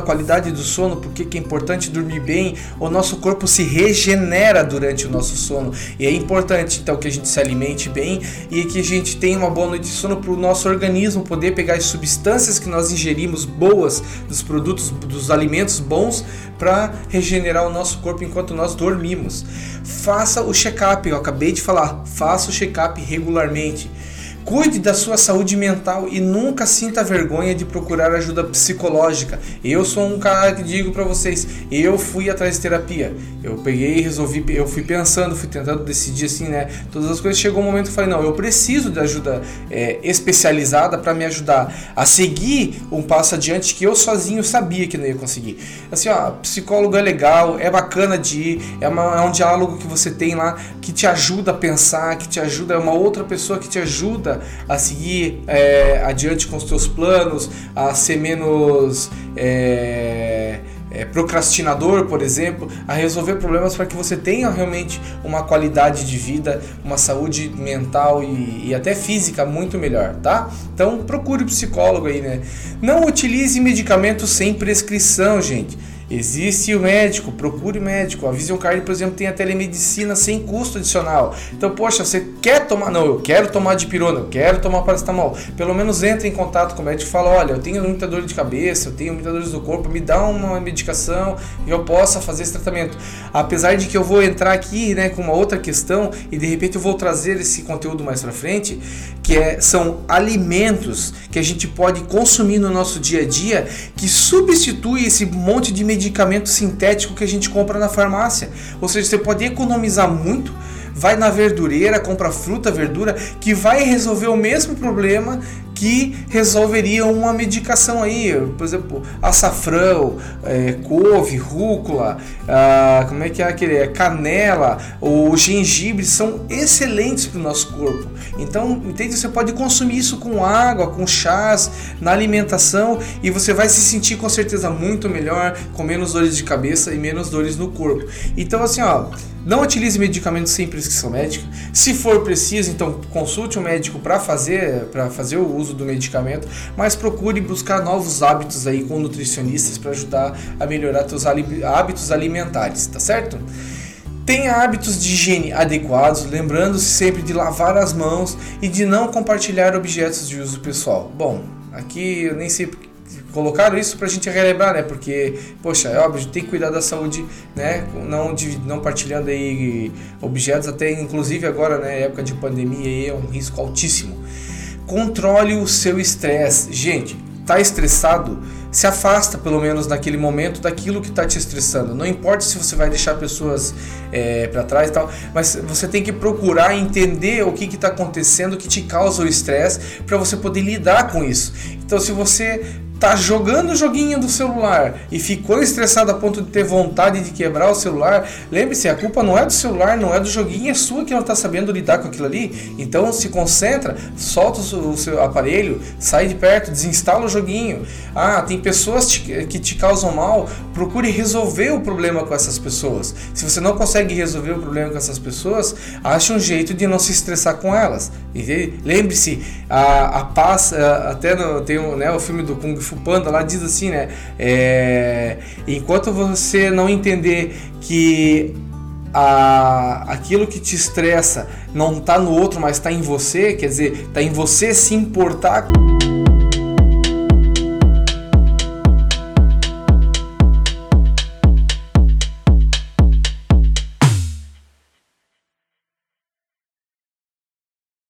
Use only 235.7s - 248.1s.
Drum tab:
HH |-x-x-x-x|-x-x-x-x|-x-x-x-x|-x-x-x-x|
SD |--------|--------|--------|--------|
FT |--------|--------|--------|--------|
BD |o-o-o-o-|o-o-o-o-|o-o-o-o-|o-o-o-o-|

HH |o-------|--------|
SD |o-------|--------|
FT |o-------|--------|
BD |--------|--------|